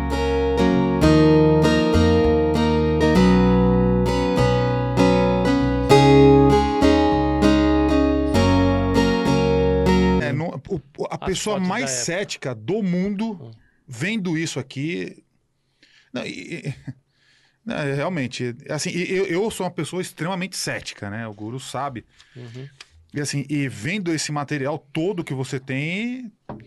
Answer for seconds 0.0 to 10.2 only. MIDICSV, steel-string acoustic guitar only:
0, 0, Header, 1, 2, 480
1, 0, Start_track
1, 0, Key_signature, 6, "major"
1, 0, Tempo, 609756
1, 808, Time_signature, 4, 2, 24, 8
1, 8028, End_track
2, 0, Start_track
2, 0, Title_t, "Steel-string acoustic guitar"
2, 0, Program_c, 0, 25
2, 0, Note_on_c, 0, 58, 63
2, 0, Note_on_c, 0, 61, 64
2, 0, Note_on_c, 0, 70, 73
2, 79, Note_on_c, 0, 54, 60
2, 87, Note_off_c, 0, 58, 0
2, 87, Note_off_c, 0, 61, 0
2, 90, Note_on_c, 0, 58, 56
2, 97, Note_on_c, 0, 61, 68
2, 101, Note_off_c, 0, 70, 0
2, 104, Note_on_c, 0, 70, 73
2, 444, Note_off_c, 0, 70, 0
2, 452, Note_off_c, 0, 61, 0
2, 453, Note_on_c, 0, 70, 52
2, 456, Note_off_c, 0, 54, 0
2, 457, Note_off_c, 0, 58, 0
2, 461, Note_on_c, 0, 61, 56
2, 466, Note_on_c, 0, 58, 55
2, 472, Note_on_c, 0, 54, 43
2, 798, Note_off_c, 0, 54, 0
2, 798, Note_off_c, 0, 58, 0
2, 798, Note_on_c, 0, 51, 85
2, 801, Note_on_c, 0, 53, 75
2, 802, Note_off_c, 0, 70, 0
2, 807, Note_on_c, 0, 58, 77
2, 808, Note_off_c, 0, 61, 0
2, 811, Note_on_c, 0, 63, 76
2, 811, Note_on_c, 0, 70, 93
2, 1267, Note_off_c, 0, 53, 0
2, 1276, Note_on_c, 0, 53, 71
2, 1278, Note_off_c, 0, 58, 0
2, 1283, Note_off_c, 0, 51, 0
2, 1284, Note_off_c, 0, 63, 0
2, 1287, Note_on_c, 0, 58, 63
2, 1290, Note_off_c, 0, 70, 0
2, 1293, Note_on_c, 0, 63, 80
2, 1298, Note_on_c, 0, 70, 80
2, 1507, Note_off_c, 0, 53, 0
2, 1516, Note_off_c, 0, 58, 0
2, 1517, Note_on_c, 0, 53, 66
2, 1521, Note_off_c, 0, 63, 0
2, 1525, Note_on_c, 0, 58, 71
2, 1527, Note_off_c, 0, 70, 0
2, 1530, Note_on_c, 0, 63, 69
2, 1537, Note_on_c, 0, 70, 73
2, 1989, Note_off_c, 0, 53, 0
2, 1999, Note_on_c, 0, 53, 60
2, 2000, Note_off_c, 0, 58, 0
2, 2006, Note_off_c, 0, 63, 0
2, 2009, Note_on_c, 0, 58, 64
2, 2011, Note_off_c, 0, 70, 0
2, 2015, Note_on_c, 0, 63, 74
2, 2020, Note_on_c, 0, 70, 76
2, 2357, Note_off_c, 0, 70, 0
2, 2367, Note_on_c, 0, 70, 57
2, 2368, Note_off_c, 0, 63, 0
2, 2376, Note_off_c, 0, 53, 0
2, 2377, Note_on_c, 0, 63, 55
2, 2381, Note_off_c, 0, 58, 0
2, 2389, Note_on_c, 0, 58, 47
2, 2480, Note_on_c, 0, 47, 81
2, 2481, Note_off_c, 0, 58, 0
2, 2482, Note_off_c, 0, 70, 0
2, 2484, Note_on_c, 0, 54, 85
2, 2484, Note_on_c, 0, 59, 73
2, 2485, Note_off_c, 0, 63, 0
2, 2488, Note_on_c, 0, 61, 78
2, 2494, Note_on_c, 0, 71, 80
2, 3185, Note_off_c, 0, 54, 0
2, 3192, Note_off_c, 0, 59, 0
2, 3194, Note_on_c, 0, 54, 66
2, 3201, Note_on_c, 0, 59, 66
2, 3204, Note_off_c, 0, 47, 0
2, 3207, Note_off_c, 0, 61, 0
2, 3207, Note_off_c, 0, 71, 0
2, 3210, Note_on_c, 0, 61, 65
2, 3216, Note_on_c, 0, 71, 82
2, 3423, Note_off_c, 0, 54, 0
2, 3433, Note_off_c, 0, 59, 0
2, 3433, Note_on_c, 0, 54, 65
2, 3439, Note_off_c, 0, 61, 0
2, 3442, Note_on_c, 0, 59, 69
2, 3443, Note_off_c, 0, 71, 0
2, 3448, Note_on_c, 0, 61, 68
2, 3452, Note_on_c, 0, 71, 69
2, 3903, Note_off_c, 0, 54, 0
2, 3911, Note_off_c, 0, 59, 0
2, 3913, Note_on_c, 0, 54, 66
2, 3920, Note_on_c, 0, 59, 56
2, 3924, Note_off_c, 0, 71, 0
2, 3925, Note_off_c, 0, 61, 0
2, 3928, Note_on_c, 0, 61, 73
2, 3933, Note_on_c, 0, 71, 66
2, 4281, Note_off_c, 0, 71, 0
2, 4290, Note_on_c, 0, 71, 53
2, 4293, Note_off_c, 0, 54, 0
2, 4293, Note_off_c, 0, 61, 0
2, 4296, Note_off_c, 0, 59, 0
2, 4303, Note_on_c, 0, 61, 56
2, 4312, Note_on_c, 0, 59, 45
2, 4636, Note_off_c, 0, 61, 0
2, 4640, Note_on_c, 0, 49, 85
2, 4642, Note_off_c, 0, 59, 0
2, 4643, Note_off_c, 0, 71, 0
2, 4643, Note_on_c, 0, 56, 83
2, 4646, Note_on_c, 0, 61, 78
2, 4649, Note_on_c, 0, 63, 84
2, 4653, Note_on_c, 0, 68, 102
2, 5105, Note_off_c, 0, 56, 0
2, 5115, Note_on_c, 0, 56, 61
2, 5120, Note_off_c, 0, 63, 0
2, 5123, Note_off_c, 0, 61, 0
2, 5124, Note_off_c, 0, 49, 0
2, 5126, Note_off_c, 0, 68, 0
2, 5126, Note_on_c, 0, 61, 66
2, 5130, Note_on_c, 0, 63, 75
2, 5136, Note_on_c, 0, 68, 68
2, 5352, Note_off_c, 0, 56, 0
2, 5360, Note_off_c, 0, 61, 0
2, 5362, Note_on_c, 0, 56, 56
2, 5367, Note_off_c, 0, 63, 0
2, 5369, Note_on_c, 0, 61, 72
2, 5372, Note_off_c, 0, 68, 0
2, 5377, Note_on_c, 0, 63, 61
2, 5384, Note_on_c, 0, 68, 63
2, 5831, Note_off_c, 0, 56, 0
2, 5841, Note_on_c, 0, 56, 65
2, 5846, Note_off_c, 0, 61, 0
2, 5847, Note_off_c, 0, 63, 0
2, 5849, Note_on_c, 0, 61, 69
2, 5853, Note_off_c, 0, 68, 0
2, 5856, Note_on_c, 0, 63, 71
2, 5862, Note_on_c, 0, 68, 75
2, 6198, Note_off_c, 0, 68, 0
2, 6208, Note_on_c, 0, 68, 52
2, 6213, Note_off_c, 0, 63, 0
2, 6217, Note_off_c, 0, 56, 0
2, 6220, Note_off_c, 0, 61, 0
2, 6223, Note_on_c, 0, 63, 53
2, 6232, Note_on_c, 0, 61, 42
2, 6562, Note_off_c, 0, 68, 0
2, 6565, Note_on_c, 0, 42, 71
2, 6566, Note_off_c, 0, 61, 0
2, 6567, Note_on_c, 0, 49, 87
2, 6568, Note_on_c, 0, 54, 85
2, 6569, Note_off_c, 0, 63, 0
2, 6574, Note_on_c, 0, 58, 79
2, 6575, Note_on_c, 0, 61, 76
2, 6577, Note_on_c, 0, 70, 83
2, 7031, Note_off_c, 0, 54, 0
2, 7040, Note_on_c, 0, 54, 60
2, 7045, Note_off_c, 0, 58, 0
2, 7046, Note_off_c, 0, 42, 0
2, 7046, Note_off_c, 0, 61, 0
2, 7048, Note_off_c, 0, 49, 0
2, 7048, Note_on_c, 0, 58, 64
2, 7055, Note_on_c, 0, 61, 68
2, 7060, Note_off_c, 0, 70, 0
2, 7063, Note_on_c, 0, 70, 77
2, 7274, Note_off_c, 0, 54, 0
2, 7283, Note_off_c, 0, 58, 0
2, 7284, Note_on_c, 0, 54, 60
2, 7292, Note_off_c, 0, 61, 0
2, 7292, Note_on_c, 0, 58, 67
2, 7296, Note_off_c, 0, 70, 0
2, 7300, Note_on_c, 0, 61, 70
2, 7306, Note_on_c, 0, 70, 69
2, 7754, Note_off_c, 0, 54, 0
2, 7763, Note_on_c, 0, 54, 69
2, 7767, Note_off_c, 0, 58, 0
2, 7769, Note_off_c, 0, 61, 0
2, 7770, Note_on_c, 0, 58, 61
2, 7778, Note_on_c, 0, 61, 67
2, 7780, Note_off_c, 0, 70, 0
2, 7783, Note_on_c, 0, 70, 67
2, 8028, Note_off_c, 0, 54, 0
2, 8028, Note_off_c, 0, 58, 0
2, 8028, Note_off_c, 0, 61, 0
2, 8028, Note_off_c, 0, 70, 0
2, 8028, End_track
0, 0, End_of_file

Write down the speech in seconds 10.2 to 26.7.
é- é, não- o- o- a As pessoa fotos mais cética do mundo Hum. vendo isso aqui. Não, e- e- não, é, realmente, assim, eu, eu sou uma pessoa extremamente cética, né? O Guru sabe. Uhum. E assim, e vendo esse material todo que você tem,